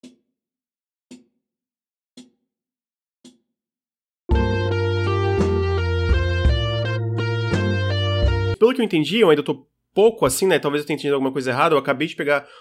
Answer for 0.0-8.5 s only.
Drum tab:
HH |x--x--x--x--|x-xx-xx-xx-x|
SD |------------|---o-----o-o|
BD |------------|o----oo----o|